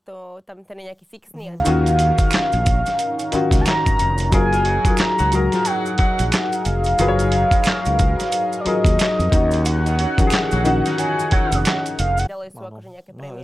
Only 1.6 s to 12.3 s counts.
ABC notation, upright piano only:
X:1
M:4/4
L:1/16
Q:"Swing 16ths" 1/4=90
K:F#
V:1 name="Upright piano"
[D,CEF]8 z2 [D,CEF]6 | [F,EGA]3 [F,EGA]3 [F,FGA]8 z2 | [F,EGBc]8 z2 [F,EGA]4 [D,CDF]2- | [D,CDF]3 [D,E,C=G^G]3 [D,CDF]8 z2 |]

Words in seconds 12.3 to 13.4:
ďalej sú akože nejaké prémie.